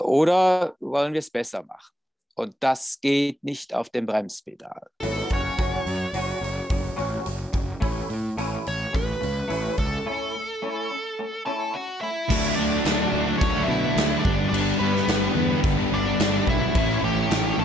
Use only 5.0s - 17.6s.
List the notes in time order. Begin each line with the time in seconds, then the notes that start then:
Already playing: A4
5.02 G#1 E3 F#3 B3, open hi-hat
5.30 F#1 F#3 C#4 F#4 C#5, kick, open hi-hat
5.58 F#1 F#3 C#4 F#4, kick, open hi-hat
5.86 F#2 F#3 C#4, open hi-hat
6.13 F#1 F#3 C#4 F#4, open hi-hat
6.41 F#1 F#3 C#4, open hi-hat
6.70 F#1 F#3 C#4, kick, open hi-hat
6.96 A1 F#3 C#4 F#4, open hi-hat
7.25 F#1 F#3 C#4, open hi-hat
7.53 F#1 F#3 C#4, kick, open hi-hat
7.80 A1 A3 C#4 E4, kick, open hi-hat
8.08 A2 A3 C#4, open hi-hat
8.37 A1 A3 C#4 E4, open hi-hat
8.65 A1 A3 C#4 C#5, open hi-hat
8.93 A1 A3 C#4 B4, kick, open hi-hat
9.21 C#2 A3 C#4, open hi-hat
9.48 A1 A3 C#4 E4, open hi-hat
9.77 C#2 A3 C#4 A4, kick, open hi-hat
10.06 A3 C#4 E4
10.35 A3 C#4
10.62 A3 C#4 E4
10.91 A3 C#4
11.19 A3 C#4
11.46 A3 C#4 E4 A4 A5
11.74 A3 C#4 F#4 F#5
12.01 A3 C#4 E4 E5
12.27 D3 F#3 A3 E4 D5 F#5 A5, kick, crash
12.31 D2 D4
12.55 D2 D3 F#3 A3 D4 D5
12.71 F#3 A3 D4
12.85 D2 D3 F#3 A3 D4, snare, crash
13.13 D2 D3 F#3 A3 D4
13.28 F#3 A3 D4
13.38 C#5, kick, crash
13.42 D2 C#4
13.55 F#3 A3 D4
13.63 E5
13.68 B2 D3 F#3 A3 D4 E4
13.84 F#3 A3 D4
13.96 D2 D3 F#3 A3 D4, snare, crash
14.10 F#3 A3 D4
14.19 D4 D5
14.23 G1 G2 D3 G3 B3 D4 B4 G5 B5, kick
14.37 G3 B3 D4
14.49 G1 G2 D3 G3 D5
14.53 B3 D4, crash
14.79 G2 D3 G3 B3 D4 B4
14.94 G3 B3 D4, snare
15.07 G1 G2 D3 G3 B3 D4, snare, crash
15.34 E2 D3 G3 B3 D4
15.48 G3 B3 D4
15.64 G1, kick, crash
15.76 G3 B3 D4
15.89 G1 D3 G3 B3 D4
15.94 D4 D5
16.03 G3 B3 D4
16.18 G1 G2 D3 G3 B3 D4, snare, crash
16.32 G3 B3 D4
16.46 B1 D3 G3 B3 D4 E4 E5, kick
16.61 G3 B3 D4
16.73 A1 A2 E3 A3 C#4 E4 C#5 A5 C#6, kick, crash
17.02 A1 E3 A3 C#4 E4 G4 G5
17.15 A3 C#4 E4
17.30 A1 A2 E3 A3 C#4 E4, snare, crash
17.58 A1 E3 A3 C#4 E4 A4 A5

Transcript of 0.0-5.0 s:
Oder wollen wir es besser machen? Und das geht nicht auf dem Bremspedal.